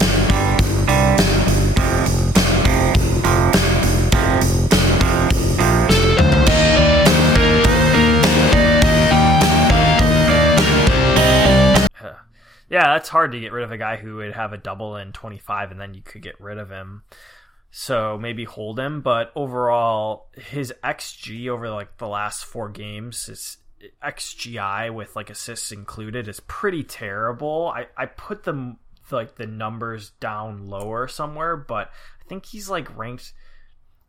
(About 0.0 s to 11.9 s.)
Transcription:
0.00 fingered electric bass G1, clean electric guitar G2 D3, snare, open hi-hat
0.29 fingered electric bass G1, clean electric guitar G2 D3 G3, kick, open hi-hat
0.59 fingered electric bass G1, clean electric guitar G2 D3, kick, open hi-hat
0.88 fingered electric bass C2, clean electric guitar G2 D3 G3, open hi-hat
1.17 fingered electric bass G1, clean electric guitar G2 D3, snare, open hi-hat
1.47 fingered electric bass G1, clean electric guitar G2 D3, open hi-hat
1.76 fingered electric bass F1, clean electric guitar F2 C3 F3, kick, open hi-hat
2.06 fingered electric bass F1, clean electric guitar F2 C3, open hi-hat
2.35 fingered electric bass F1, clean electric guitar F2 C3, snare, open hi-hat
2.65 fingered electric bass F1, clean electric guitar F2 C3 F3, kick, open hi-hat
2.94 fingered electric bass F1, kick, open hi-hat
3.24 fingered electric bass F1, clean electric guitar F2 C3 F3, open hi-hat
3.53 fingered electric bass F1, clean electric guitar F2 C3, snare, open hi-hat
3.83 fingered electric bass F1, clean electric guitar F2 C3, open hi-hat
4.12 fingered electric bass F1, clean electric guitar F2 C3 F3, kick, open hi-hat
4.41 fingered electric bass F1, clean electric guitar F2 C3, open hi-hat
4.71 fingered electric bass F1, clean electric guitar F2 C3, snare, open hi-hat
5.00 fingered electric bass F1, clean electric guitar F2 C3 F3, kick, open hi-hat
5.29 fingered electric bass F1, clean electric guitar F2 C3, kick, open hi-hat
5.58 fingered electric bass A#1, clean electric guitar F2 C3 F3, open hi-hat
5.88 fingered electric bass F1, clean electric guitar F2 C3, lead electric guitar A4, snare
6.17 fingered electric bass D2, clean electric guitar F2 C3, lead electric guitar C5, mid tom
6.32 floor tom
6.46 fingered electric bass D#2, clean electric guitar D#3, distorted electric guitar D#3 A#3 D#4, lead electric guitar D#5, kick, crash
6.77 fingered electric bass D#2, distorted electric guitar D#3 A#3, clean electric guitar G3, lead electric guitar D5
7.05 fingered electric bass D#2, clean electric guitar D#3, distorted electric guitar D#3 A#3, lead electric guitar C5, snare, open hi-hat
7.35 fingered electric bass D#2, distorted electric guitar D#3 A#3 D#4, clean electric guitar A#3, lead electric guitar A#4, kick
7.64 fingered electric bass D#2, distorted electric guitar D#3 A#3, clean electric guitar D#4, lead electric guitar C5, kick, open hi-hat
7.93 fingered electric bass D#2, distorted electric guitar D#3 A#3, clean electric guitar A#3, lead electric guitar A#4
8.23 fingered electric bass D#2, distorted electric guitar D#3 A#3 D#4, clean electric guitar G3, lead electric guitar C5, snare, open hi-hat
8.52 fingered electric bass D#2, distorted electric guitar D#3 A#3, clean electric guitar D#4, lead electric guitar D5, kick
8.82 fingered electric bass D#2, clean electric guitar D#3, distorted electric guitar D#3 A#3 D#4, lead electric guitar D#5, kick, open hi-hat
9.11 fingered electric bass D#2, distorted electric guitar D#3 A#3, clean electric guitar G3, lead electric guitar G5
9.40 fingered electric bass D#2, distorted electric guitar D#3 A#3, clean electric guitar D#3, snare, open hi-hat
9.69 fingered electric bass D#2, distorted electric guitar D#3 A#3 D#4, clean electric guitar A#3, lead electric guitar F5, kick
9.99 fingered electric bass D#2, distorted electric guitar D#3 A#3, clean electric guitar D#4, lead electric guitar D#5, kick, open hi-hat
10.27 fingered electric bass D#2, clean electric guitar A#3, lead electric guitar D5
10.31 distorted electric guitar D#3 A#3
10.57 fingered electric bass D2, distorted electric guitar D#3 A#3 D#4, clean electric guitar G3, lead electric guitar A#4, snare, open hi-hat
10.87 fingered electric bass C2, clean electric guitar C3, distorted electric guitar C3 G3 C4, lead electric guitar C5, kick
11.16 fingered electric bass C2, clean electric guitar C3, distorted electric guitar C3 G3 C4, lead electric guitar D#5, open hi-hat
11.45 fingered electric bass C2, distorted electric guitar C3 G3, clean electric guitar G3, lead electric guitar D5
11.74 fingered electric bass C2, clean electric guitar C3, distorted electric guitar C3 G3, lead electric guitar D#5, snare, open hi-hat

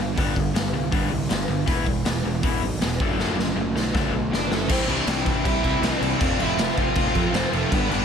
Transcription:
Already playing: distorted electric guitar G2 D3
0.00 picked electric bass G1, overdriven electric guitar G3 B3
0.15 picked electric bass G1, distorted electric guitar G2 D3 G3, overdriven electric guitar G3 B3, kick, open hi-hat
0.19 overdriven electric guitar D4
0.34 picked electric bass G1, distorted electric guitar G2 D3, overdriven electric guitar G3 B3, kick
0.54 picked electric bass G1, distorted electric guitar G2 D3, overdriven electric guitar G3 B3, snare, open hi-hat
0.73 picked electric bass C2, distorted electric guitar G2 D3, overdriven electric guitar G3 B3
0.91 picked electric bass G1, distorted electric guitar G2 D3 G3, overdriven electric guitar G3 B3 D4, kick, open hi-hat
1.11 picked electric bass C2, distorted electric guitar G2 D3, overdriven electric guitar G3 B3
1.29 picked electric bass G1, distorted electric guitar G2 D3, overdriven electric guitar G3 B3, snare, open hi-hat
1.48 picked electric bass G1, distorted electric guitar G2 D3, overdriven electric guitar G3 B3
1.66 picked electric bass E1, distorted electric guitar E2 B2 E3, overdriven electric guitar E3 B3 E4, kick, open hi-hat
1.86 picked electric bass E1, distorted electric guitar E2 B2, overdriven electric guitar E3 B3, kick
2.04 picked electric bass E1, distorted electric guitar E2 B2, overdriven electric guitar E3 B3, snare, open hi-hat
2.23 picked electric bass E1, distorted electric guitar E2 B2, overdriven electric guitar E3 B3
2.42 picked electric bass E1, distorted electric guitar E2 B2 E3, overdriven electric guitar E3 B3 E4, kick, open hi-hat
2.61 picked electric bass B1, distorted electric guitar E2 B2, overdriven electric guitar E3 B3
2.81 picked electric bass E1, distorted electric guitar E2 B2, overdriven electric guitar E3 B3, snare, open hi-hat
3.00 picked electric bass F#1, distorted electric guitar D3 A3 D4, overdriven electric guitar F#3 A3 D4, kick
3.18 picked electric bass F#1, distorted electric guitar D3 A3 D4, overdriven electric guitar F#3 A3 D4, snare
3.37 picked electric bass F#1, distorted electric guitar D3 A3, overdriven electric guitar F#3 A3, snare
3.55 picked electric bass F#1, distorted electric guitar D3 A3, overdriven electric guitar F#3 A3
3.75 picked electric bass B1, distorted electric guitar D3 A3, overdriven electric guitar F#3 A3, snare
3.94 picked electric bass F#1, distorted electric guitar D3 A3 D4, overdriven electric guitar F#3 A3 D4, kick, snare
4.12 picked electric bass B1, distorted electric guitar D3 A3, overdriven electric guitar F#3 A3
4.31 picked electric bass F#1, distorted electric guitar D3 A3, overdriven electric guitar F#3 A3, lead electric guitar D4 D5, snare
4.49 picked electric bass F#1, distorted electric guitar D3 A3, overdriven electric guitar F#3 A3, lead electric guitar A4, snare
4.53 lead electric guitar A3
4.68 picked electric bass C2, distorted electric guitar C3 G3 C4, overdriven electric guitar C3 E3 G3 C4 E4, lead electric guitar C4 C5, kick, crash
4.86 picked electric bass C2, distorted electric guitar C3 G3 C4, overdriven electric guitar C3 E3, lead electric guitar D4 D5, crash
4.90 overdriven electric guitar G3 C4 E4
5.06 picked electric bass C2, distorted electric guitar C3 G3 C4, overdriven electric guitar C3 E3 G3 C4, snare, crash
5.10 overdriven electric guitar E4
5.23 distorted electric guitar C3 G3 C4, overdriven electric guitar C3 E3 G3 C4, kick, crash
5.27 overdriven electric guitar E4
5.43 picked electric bass C2, distorted electric guitar C3 G3 C4, overdriven electric guitar C3 E3 G3 C4 E4, lead electric guitar E5, kick, crash
5.47 lead electric guitar E4
5.62 picked electric bass C2, distorted electric guitar C3 G3 C4, overdriven electric guitar C3 E3 G3 C4 E4, kick, crash
5.81 picked electric bass C2, distorted electric guitar C3 G3 C4, overdriven electric guitar C3 E3 G3 C4 E4, lead electric guitar D4 D5, snare, crash
6.00 picked electric bass C2, distorted electric guitar C3 G3 C4, overdriven electric guitar C3 E3 G3 C4 E4, crash
6.20 picked electric bass F1, distorted electric guitar F2 C3 F3, overdriven electric guitar F3 A3 C4 F4, lead electric guitar D4 D5, kick, crash
6.38 picked electric bass F1, distorted electric guitar F2 C3 F3, overdriven electric guitar F3 A3 C4 F4, lead electric guitar E5, crash
6.42 lead electric guitar E4
6.57 picked electric bass F1, distorted electric guitar F2 C3 F3, overdriven electric guitar F3 A3 C4 F4, snare, crash
6.75 picked electric bass F1, distorted electric guitar F2 C3 F3, overdriven electric guitar F3 A3 C4 F4, lead electric guitar F4 F5, kick, crash
6.94 picked electric bass F1, distorted electric guitar F2 C3 F3, overdriven electric guitar F3 A3 C4, kick, crash
6.99 overdriven electric guitar F4
7.14 distorted electric guitar F2 C3 F3, picked electric bass F2, overdriven electric guitar F3 A3 C4 F4, kick, crash
7.33 picked electric bass F1, distorted electric guitar F2 C3 F3, overdriven electric guitar F3 A3 C4 F4, lead electric guitar C4 C5, snare, crash
7.51 picked electric bass F1, distorted electric guitar F2 C3 F3, overdriven electric guitar F3 A3 C4 F4, lead electric guitar A3 A4, crash
7.70 picked electric bass G1, distorted electric guitar G2 D3 G3, overdriven electric guitar G2 D3 G3 B3 D4, lead electric guitar B3 B4, kick, crash
7.88 picked electric bass G1, distorted electric guitar G2 D3 G3, overdriven electric guitar G2 D3 G3 B3 D4, lead electric guitar D4 D5, crash

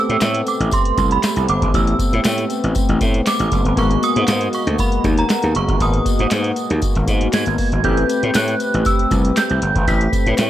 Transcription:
Already playing: analog polysynth A3 B3 C4 G4, synth bell E6
0.09 slap bass A2, closed hi-hat
0.21 slap bass A2, snare, clap, closed hi-hat, tambourine
0.34 closed hi-hat
0.47 synth bell D6, closed hi-hat, tambourine
0.60 slap bass A1, closed hi-hat
0.71 synth bell C6, kick, closed hi-hat, tambourine
0.85 closed hi-hat
0.97 slap bass C2, kick, closed hi-hat, tambourine
1.11 synth bell B5, closed hi-hat
1.23 snare, clap, closed hi-hat, tambourine
1.36 slap bass C2, closed hi-hat
1.48 slap bass G1, synth bell D6, closed hi-hat
1.62 slap bass G#1, kick, closed hi-hat
1.74 slap bass A1, synth bell E6, kick, closed hi-hat, tambourine
1.87 closed hi-hat
1.99 kick, closed hi-hat, tambourine
2.13 slap bass A2, closed hi-hat
2.24 slap bass A2, snare, clap, closed hi-hat, tambourine
2.38 closed hi-hat
2.50 closed hi-hat, tambourine
2.64 slap bass A1, closed hi-hat
2.75 kick, closed hi-hat, tambourine
2.89 slap bass A1, closed hi-hat
3.01 slap bass A2, kick, closed hi-hat, tambourine
3.14 closed hi-hat
3.26 synth bell D6, snare, clap, closed hi-hat, tambourine
3.39 slap bass A1, closed hi-hat
3.51 slap bass F#1, kick, closed hi-hat, tambourine
3.65 slap bass G1, closed hi-hat
3.76 slap bass G#1, analog polysynth G#3 A#3 B3 F#4, synth bell C#6, kick, closed hi-hat, tambourine
3.91 closed hi-hat
4.03 synth bell D#6, closed hi-hat, tambourine
4.16 slap bass G#2, closed hi-hat
4.28 slap bass G#2, snare, clap, closed hi-hat, tambourine
4.41 closed hi-hat
4.53 synth bell C#6, closed hi-hat, tambourine
4.67 slap bass D2, closed hi-hat
4.78 synth bell B5, kick, closed hi-hat, tambourine
4.92 closed hi-hat
5.04 slap bass D#2, kick, closed hi-hat, tambourine
5.18 synth bell A#5, closed hi-hat
5.29 snare, clap, closed hi-hat, tambourine
5.43 slap bass D#2, closed hi-hat
5.55 slap bass F#1, synth bell C#6, closed hi-hat
5.68 slap bass G1, kick, closed hi-hat
5.80 slap bass G#1, synth bell D#6, kick, closed hi-hat, tambourine
5.94 closed hi-hat
6.06 kick, closed hi-hat, tambourine
6.19 slap bass G#2, closed hi-hat
6.31 slap bass G#2, snare, clap, closed hi-hat, tambourine
6.44 closed hi-hat
6.56 closed hi-hat, tambourine
6.70 slap bass D#2, closed hi-hat
6.82 kick, closed hi-hat, tambourine
6.95 slap bass G#1, closed hi-hat
7.08 slap bass G#2, kick, closed hi-hat, tambourine
7.21 closed hi-hat
7.33 slap bass G#2, synth bell G#6, snare, clap, closed hi-hat, tambourine
7.46 slap bass G#1, closed hi-hat
7.58 kick, open hi-hat, tambourine
7.72 slap bass G#1, closed hi-hat
7.83 slap bass A1, analog polysynth A3 C4 G4 B4, synth bell G6, kick, closed hi-hat
7.97 closed hi-hat
8.09 closed hi-hat, tambourine
8.23 slap bass A2, closed hi-hat
8.34 slap bass A2, synth bell F#6, snare, clap, closed hi-hat, tambourine
8.48 closed hi-hat
8.60 closed hi-hat, tambourine
8.74 slap bass A1, closed hi-hat
8.85 synth bell E6, kick, closed hi-hat, tambourine
8.99 closed hi-hat
9.11 slap bass C2, kick, closed hi-hat, tambourine
9.25 closed hi-hat
9.37 synth bell G6, snare, clap, closed hi-hat, tambourine
9.50 slap bass C2, closed hi-hat
9.62 slap bass G1, closed hi-hat
9.75 slap bass G#1, kick, closed hi-hat
9.87 slap bass A1, synth bell B6, kick, closed hi-hat, tambourine
10.01 closed hi-hat
10.13 kick, closed hi-hat, tambourine
10.26 slap bass A2, closed hi-hat
10.38 slap bass A2, snare, clap, closed hi-hat, tambourine

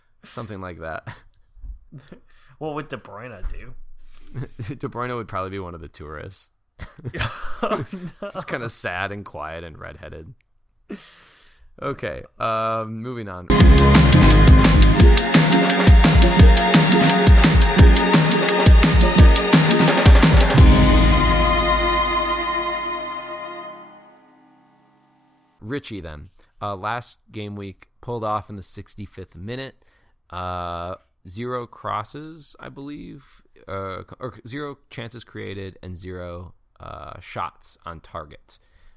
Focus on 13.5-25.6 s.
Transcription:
Already playing: synth stab C3 C#3 F3 G#3 C4 D#4 G#4, string section F4 D#5 C6
13.57 detuned saw bass C#2, synth stab C#3 F3 G#3, kick, closed hi-hat, ride
13.62 synth stab C4 F4
13.78 closed hi-hat, ride
13.95 detuned saw bass C#2, snare, closed hi-hat, ride
14.04 snare
14.11 detuned saw bass F2, synth stab C#3 F3 G#3 C4 D#4, closed hi-hat, ride
14.22 detuned saw bass G#1, snare
14.30 closed hi-hat, ride
14.46 synth stab C#3 F3 G#3 C4 D#4, kick, closed hi-hat, ride
14.57 snare
14.65 snare, closed hi-hat, ride
14.73 synth stab C#3 F3 G#3 C4 D#4, kick
14.82 closed hi-hat, ride
14.97 synth stab F#3 A#3 C#4, string section F#3 G#4 F5 A#5, kick, closed hi-hat, ride
15.01 synth stab F4 G#4
15.17 closed hi-hat, ride
15.35 snare, closed hi-hat, ride
15.43 snare
15.49 synth stab F#3 A#3 C#4, closed hi-hat, ride
15.54 synth stab F4 G#4
15.61 snare
15.69 closed hi-hat, ride
15.79 snare
15.87 kick, closed hi-hat, ride
16.05 snare, closed hi-hat, open hi-hat
16.13 kick, snare
16.20 synth stab F#3 A#3 C#4 F4 C#5, closed hi-hat, ride
16.36 synth stab F#3 A#3 C#4, kick, closed hi-hat, ride
16.41 synth stab F4 A#4
16.57 closed hi-hat, ride
16.74 snare, closed hi-hat, ride
16.84 snare
16.89 synth stab F#3 A#3 C#4, closed hi-hat, ride
16.93 synth stab F4 G#4
17.01 snare
17.09 closed hi-hat, ride
17.27 kick, closed hi-hat, ride
17.36 snare
17.44 snare, closed hi-hat, ride
17.53 kick
17.62 closed hi-hat, ride
17.76 synth stab F#3 A#3 C#4, string section D#5, kick, closed hi-hat, ride
17.81 synth stab F4 G#4
17.96 closed hi-hat, ride
18.14 snare, closed hi-hat, ride
18.24 snare
18.29 synth stab F#3 A#3 C#4, closed hi-hat, ride
18.33 synth stab F4 G#4
18.41 snare
18.48 closed hi-hat, ride
18.58 snare
18.66 kick, closed hi-hat, ride
18.84 snare, closed hi-hat, open hi-hat
18.93 kick, snare
19.00 synth stab F#3 A#3 C#4 F4 C#5, closed hi-hat
19.16 synth stab F#3 A#3 C#4, kick, closed hi-hat, ride
19.20 synth stab F4 A#4
19.36 closed hi-hat, ride
19.53 snare, closed hi-hat, ride
19.63 snare
19.68 synth stab F#3 A#3 C#4, closed hi-hat, ride
19.72 synth stab F4 G#4
19.80 snare
19.87 snare, closed hi-hat, ride
19.97 snare, ride
20.06 kick, snare, closed hi-hat, ride
20.15 snare, ride
20.23 snare, closed hi-hat, ride
20.32 kick, snare, ride
20.36 snare, ride
20.41 snare, closed hi-hat, ride
20.49 synth stab C#3, snare, ride
20.56 synth stab F3 G#3, string section F4 D#5 C6, kick, crash, impact
20.60 synth stab C4 D#4

